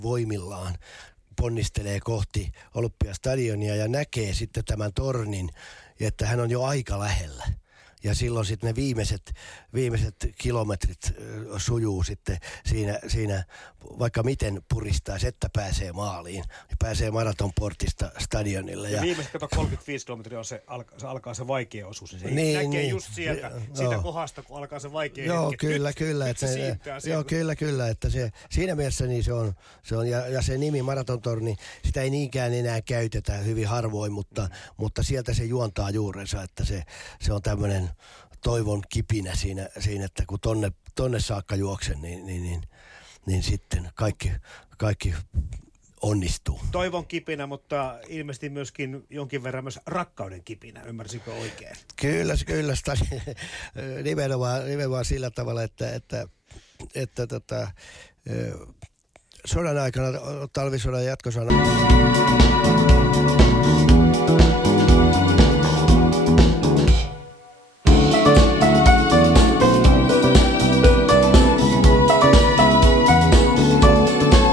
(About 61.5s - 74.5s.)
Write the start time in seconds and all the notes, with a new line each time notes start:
Already playing: D2 C#3 D3 B3 C#4 F#4 G#4 A4 D5 B5
61.52 muted clean electric guitar stroke
61.64 A#1, open hi-hat
61.76 A3 D4 F#4 C#5, closed hi-hat
61.87 B1 C#3 D3 A3 B3 D4 F#4 A4 C#5, kick, closed hi-hat
62.02 muted clean electric guitar stroke
62.12 A3 D4 F#4 C#5, closed hi-hat
62.26 B1 A3 D4 F#4 C#5, closed hi-hat
62.39 muted clean electric guitar stroke, kick, snare
62.53 muted clean electric guitar stroke
62.63 A1 D3 A3 B3 C#4 D4 F#4 A4 C#5, closed hi-hat
62.77 C#3 D3 B3 A4, muted clean electric guitar stroke, closed hi-hat
62.88 B1 A3 D4 F#4 C#5, kick, closed hi-hat
63.03 muted clean electric guitar stroke
63.13 D2, muted clean electric guitar stroke, closed hi-hat
63.27 A3 D4 F#4 C#5, closed hi-hat
63.39 B1 A3 D4 F#4 C#5, kick, snare
63.52 muted clean electric guitar stroke
63.63 D#2, muted clean electric guitar stroke, open hi-hat
63.76 A3 D4 F#4 C#5, closed hi-hat
63.87 E2 E3 G#3 B3 D4 F#4 G#4 B4 D5 F#5, kick, closed hi-hat
64.01 muted clean electric guitar stroke
64.13 B3 F#4 G#4 D5, closed hi-hat
64.27 E3 B3 F#4 G#4 D5, closed hi-hat
64.38 muted clean electric guitar stroke, kick, snare
64.53 muted clean electric guitar stroke
64.63 G#2 E3 G#3 B3 D4 F#4 G#4 D5, closed hi-hat
64.77 E3 G#3 D4 E4, muted clean electric guitar stroke, snare, closed hi-hat
64.87 E2 B3 F#4 G#4 D5, kick, closed hi-hat
65.01 muted clean electric guitar stroke
65.13 F#2, muted clean electric guitar stroke, closed hi-hat
65.27 B3 F#4 G#4 D5, closed hi-hat
65.38 D2 B3 F#4 G#4 D5, kick, snare
65.52 muted clean electric guitar stroke, closed hi-hat
65.63 D#2, muted clean electric guitar stroke, open hi-hat
65.76 B3 F#4 G#4 D5, closed hi-hat
65.87 E2 E3 G#3 B3 D4 F#4 G#4 D5, kick, closed hi-hat
66.01 muted clean electric guitar stroke
66.11 B3 F#4 G#4 D5, closed hi-hat
66.25 E2 B3 F#4 G#4 D5, closed hi-hat
66.37 muted clean electric guitar stroke, kick, snare
66.51 muted clean electric guitar stroke
66.62 D2 E3 G#3 B3 D4 E4 F#4 G#4 D5, closed hi-hat
66.75 E3 G#3 D4 F#4, muted clean electric guitar stroke, snare, closed hi-hat
66.88 kick, crash
67.85 D2 D3 F#3 A3 C#4 D4 E4 F#4 A4 C#5 F#5, kick, crash, tambourine
67.99 muted clean electric guitar stroke
68.10 A3 E4 F#4 C#5 E5, closed hi-hat, tambourine
68.23 D3 F#3 A3 D4 E4 F#4 A4 C#5 D5, closed hi-hat
68.34 muted clean electric guitar stroke, kick, snare, tambourine
68.60 D2 A3 E4 F#4 C#5 E5, closed hi-hat, tambourine
68.73 F#3 C#4 D4 E4 G#4, muted clean electric guitar stroke, closed hi-hat
68.84 A3 E4 F#4 C#5 F#5, kick, closed hi-hat, tambourine
68.97 F#3 C#4 D4 E4 A4, muted clean electric guitar stroke, closed hi-hat
69.08 D5, muted clean electric guitar stroke, closed hi-hat, tambourine
69.12 E2
69.22 A3 E4 F#4 C#5, closed hi-hat
69.33 A3 E4 F#4 C#5, kick, snare, tambourine
69.47 F#3 C#4 D4 E4 A4, muted clean electric guitar stroke
69.58 B1 C5, muted clean electric guitar stroke, open hi-hat, tambourine
69.72 A3 E4 F#4 C#5, closed hi-hat
69.84 C2 C3 G3 B3 C4 D4 E4 G4 B4 D5 G5, kick, closed hi-hat
69.98 muted clean electric guitar stroke
70.09 B3 E4 G4 B4 D5, closed hi-hat, tambourine
70.22 C3 G3 B3 C4 D4 D#4 E4 G4 B4 D5, closed hi-hat
70.30 E4
70.34 muted clean electric guitar stroke, kick, snare, tambourine
70.48 muted clean electric guitar stroke
70.59 C2 B3 E4 G4 D5, closed hi-hat, tambourine
70.72 G3 C4 D4 E4 B4, muted clean electric guitar stroke, closed hi-hat
70.83 B3 E4 G4 B4 D5, kick, closed hi-hat, tambourine
70.97 G3 C4 D4 E4 A#4, muted clean electric guitar stroke
71.05 B4, closed hi-hat
71.09 C2 A4 D5 A5, muted clean electric guitar stroke, tambourine
71.22 B3 E4 G4 D5, closed hi-hat
71.33 C3 B3 E4 G4 D5, kick, snare, tambourine
71.47 G3 C4 D4 E4 B4, muted clean electric guitar stroke
71.58 C#2 C#3 G#3 B3 C#4 E4 B4 B5, muted clean electric guitar stroke, open hi-hat, tambourine
71.71 C2 B3 E4 G#4 C#5, closed hi-hat
71.83 C#2 B3 E4 G#4 C#5, kick, closed hi-hat
71.97 muted clean electric guitar stroke
72.08 B3 E4 G#4 C#5 E5, closed hi-hat, tambourine
72.21 C#3 G#3 B3 E4 G#4 B4 C#5 D5, closed hi-hat
72.33 muted clean electric guitar stroke, kick, snare, tambourine
72.47 muted clean electric guitar stroke
72.58 C#2 B3 E4 G#4 C#5 E5, closed hi-hat, tambourine
72.71 G#3 B3 C#4 E4 B4, muted clean electric guitar stroke, closed hi-hat
72.82 B3 E4 G#4 C#5, kick, closed hi-hat, tambourine
72.96 G#3 B3 C#4 E4 B4, muted clean electric guitar stroke
73.06 E2 F#5, muted clean electric guitar stroke, closed hi-hat, tambourine
73.21 B3 E4 G#4 C#5, closed hi-hat
73.32 B3 E4 G#4 C#5, kick, snare, tambourine
73.45 G#3 B3 C#4 E4 B4, muted clean electric guitar stroke
73.56 D2 D3 F#3 A3 B3 C#4 D4 F#4 A4 A5, muted clean electric guitar stroke, open hi-hat, tambourine
73.71 A3 D4 F#4 C#5, closed hi-hat
73.80 D2 A3 D4 F#4 C#5 D5, kick, closed hi-hat, tambourine
73.96 muted clean electric guitar stroke, closed hi-hat
74.06 A3 D4 F#4 C#5, closed hi-hat, tambourine
74.19 D3 F#3 A3 B3 C#4 D4 F#4 A4 C#5, closed hi-hat
74.31 C#5, muted clean electric guitar stroke, kick, snare, tambourine
74.45 muted clean electric guitar stroke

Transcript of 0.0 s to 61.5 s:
voimillaan ponnistelee kohti Olympiastadionia ja näkee sitten tämän tornin, että hän on jo aika lähellä ja silloin sitten ne viimeiset, viimeiset kilometrit sujuu sitten siinä, siinä vaikka miten puristaisi, että pääsee maaliin. Ja pääsee maratonportista stadionille. Ja, ja viimeiset kato 35 kilometriä on se, alka, se alkaa se vaikea osuus. Niin se niin, näkee niin, just sieltä, ja, siitä joo. kohdasta, kun alkaa se vaikea Joo, hetki. kyllä, nyt, kyllä. Nyt että se, se joo, kyllä, kyllä. Että se, siinä mielessä niin se on, se on ja, ja se nimi maratontorni, sitä ei niinkään enää käytetä hyvin harvoin, mutta, mm. mutta sieltä se juontaa juurensa, että se, se on tämmöinen toivon kipinä siinä, siinä että kun tonne, tonne saakka juoksen, niin, niin, niin, niin sitten kaikki, kaikki onnistuu. Toivon kipinä, mutta ilmeisesti myöskin jonkin verran myös rakkauden kipinä, ymmärsikö oikein? Kyllä, kyllä. nimenomaan, nimenomaan sillä tavalla, että, että, että tota, sodan aikana, talvisodan jatkosodan